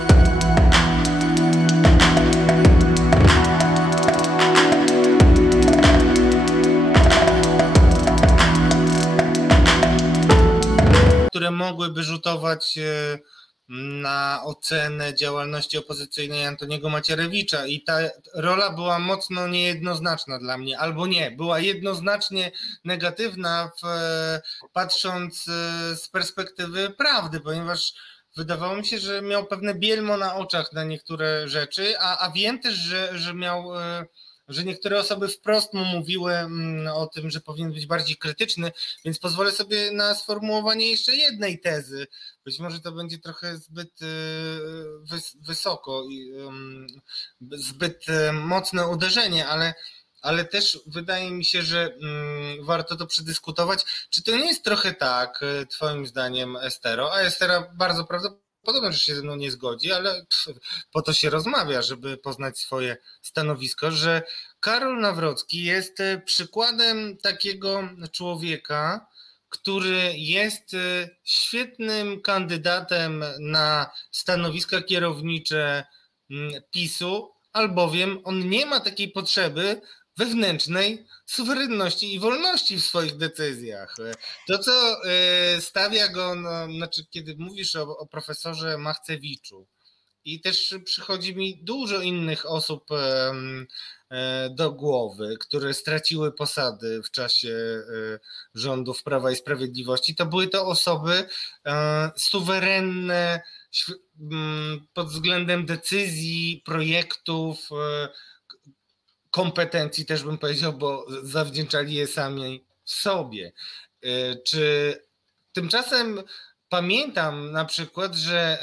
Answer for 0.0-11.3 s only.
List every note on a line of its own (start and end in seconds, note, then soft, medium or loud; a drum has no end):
0.00 10.31 E3 loud
0.00 10.31 B3 medium
0.00 1.98 E4 medium
0.00 10.32 F#4 medium
0.00 0.56 B4 medium
0.00 10.32 F#5 medium
0.09 kick loud
0.09 closed hi-hat medium
0.25 closed hi-hat soft
0.40 11.29 D4 medium
0.40 closed hi-hat medium
0.57 kick loud
0.57 closed hi-hat soft
0.57 percussion blips medium
0.73 clap loud
0.73 closed hi-hat medium
1.05 closed hi-hat medium
1.21 closed hi-hat soft
1.37 closed hi-hat medium
1.53 closed hi-hat soft
1.68 11.29 F#4 medium
1.68 closed hi-hat medium
1.85 kick loud
1.85 clap medium
1.85 closed hi-hat soft
1.85 percussion blips medium
2.01 clap loud
2.01 closed hi-hat medium
2.17 closed hi-hat soft
2.17 percussion blips soft
2.33 closed hi-hat medium
2.49 closed hi-hat soft
2.49 percussion blips medium
2.65 kick loud
2.65 closed hi-hat medium
2.81 closed hi-hat soft
2.97 closed hi-hat medium
3.13 kick soft
3.13 closed hi-hat soft
3.13 percussion blips medium
3.17 kick medium
3.21 kick medium
3.25 kick medium
3.29 clap loud
3.29 closed hi-hat medium
3.45 closed hi-hat soft
3.60 closed hi-hat medium
3.60 percussion blips soft
3.76 closed hi-hat soft
3.92 closed hi-hat soft
3.98 closed hi-hat soft
4.03 closed hi-hat soft
4.08 closed hi-hat soft
4.08 percussion blips medium
4.14 closed hi-hat soft
4.19 closed hi-hat medium
4.24 closed hi-hat medium
4.40 clap medium
4.40 closed hi-hat soft
4.56 clap loud
4.56 closed hi-hat medium
4.72 closed hi-hat soft
4.72 percussion blips medium
4.88 closed hi-hat medium
5.04 closed hi-hat soft
5.20 kick loud
5.20 closed hi-hat medium
5.36 closed hi-hat soft
5.52 closed hi-hat soft
5.63 closed hi-hat medium
5.68 closed hi-hat soft
5.68 percussion blips soft
5.73 closed hi-hat medium
5.73 percussion blips soft
5.79 percussion blips soft
5.84 kick loud
5.84 clap loud
5.84 closed hi-hat medium
5.84 percussion blips medium
5.89 percussion blips medium
5.94 percussion blips medium
6.00 closed hi-hat soft
6.16 closed hi-hat medium
6.32 closed hi-hat soft
6.48 closed hi-hat medium
6.64 closed hi-hat soft
6.96 kick loud
6.96 clap medium
6.96 percussion blips soft
7.01 closed hi-hat soft
7.01 percussion blips soft
7.06 percussion blips soft
7.12 clap loud
7.12 closed hi-hat medium
7.12 percussion blips soft
7.17 percussion blips soft
7.22 percussion blips soft
7.27 closed hi-hat soft
7.27 percussion blips medium
7.43 closed hi-hat medium
7.59 closed hi-hat soft
7.59 percussion blips medium
7.75 kick loud
7.75 closed hi-hat medium
7.91 closed hi-hat soft
7.95 closed hi-hat soft
7.99 closed hi-hat soft
8.03 closed hi-hat soft
8.07 closed hi-hat soft
8.07 percussion blips soft
8.18 closed hi-hat medium
8.23 kick loud
8.23 percussion blips medium
8.29 closed hi-hat medium
8.39 clap loud
8.39 closed hi-hat medium
8.55 closed hi-hat soft
8.71 closed hi-hat loud
8.71 percussion blips soft
8.87 closed hi-hat soft
8.90 closed hi-hat soft
8.92 closed hi-hat soft
8.95 closed hi-hat soft
8.98 closed hi-hat soft
9.00 closed hi-hat soft
9.03 closed hi-hat medium
9.19 closed hi-hat soft
9.19 percussion blips medium
9.35 closed hi-hat medium
9.51 kick loud
9.51 clap medium
9.51 closed hi-hat soft
9.51 percussion blips medium
9.67 clap loud
9.67 closed hi-hat medium
9.83 closed hi-hat soft
9.83 percussion blips medium
9.99 closed hi-hat loud
10.15 closed hi-hat soft
10.23 closed hi-hat soft
10.29 11.29 F#3 medium
10.29 11.29 A3 medium
10.29 10.96 A4 medium
10.29 11.29 F#6 medium
10.29 kick loud
10.29 clap medium
10.29 closed hi-hat medium
10.39 closed hi-hat soft
10.63 closed hi-hat loud
10.67 11.29 E4 medium
10.79 kick medium
10.79 closed hi-hat soft
10.79 percussion blips medium
10.83 11.29 C4 medium
10.83 kick medium
10.87 kick medium
10.91 11.29 B4 medium
10.91 kick medium
10.91 clap loud
10.91 closed hi-hat medium
10.95 kick medium
10.98 kick medium
11.03 kick medium
11.06 kick loud
11.06 closed hi-hat soft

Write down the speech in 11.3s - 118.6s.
które mogłyby rzutować na ocenę działalności opozycyjnej Antoniego Macierewicza i ta rola była mocno niejednoznaczna dla mnie, albo nie, była jednoznacznie negatywna w, patrząc e, z perspektywy prawdy, ponieważ wydawało mi się, że miał pewne bielmo na oczach na niektóre rzeczy, a, a wiem też, że, że miał e, że niektóre osoby wprost mu mówiły mm, o tym, że powinien być bardziej krytyczny, więc pozwolę sobie na sformułowanie jeszcze jednej tezy. Być może to będzie trochę zbyt wysoko i zbyt mocne uderzenie, ale ale też wydaje mi się, że mm, warto to przedyskutować. Czy to nie jest trochę tak, e, Twoim zdaniem, Estero? A Estera bardzo prawdopodobnie, że się ze mną nie zgodzi, ale po to się rozmawia, żeby poznać swoje stanowisko, że Karol Nawrocki jest e, przykładem takiego człowieka, który jest e, świetnym kandydatem na stanowiska kierownicze mm, PiSu, albowiem on nie ma takiej potrzeby, wewnętrznej suwerenności i wolności w swoich decyzjach. To, co e, stawia go, no, znaczy, kiedy mówisz o, o profesorze Machcewiczu, i też przychodzi mi dużo innych osób do głowy, które straciły posady w czasie e, rządów Prawa i Sprawiedliwości. To były to osoby suwerenne pod względem decyzji, projektów, kompetencji też bym powiedział, bo zawdzięczali je sami sobie. E, czy tymczasem pamiętam na przykład, że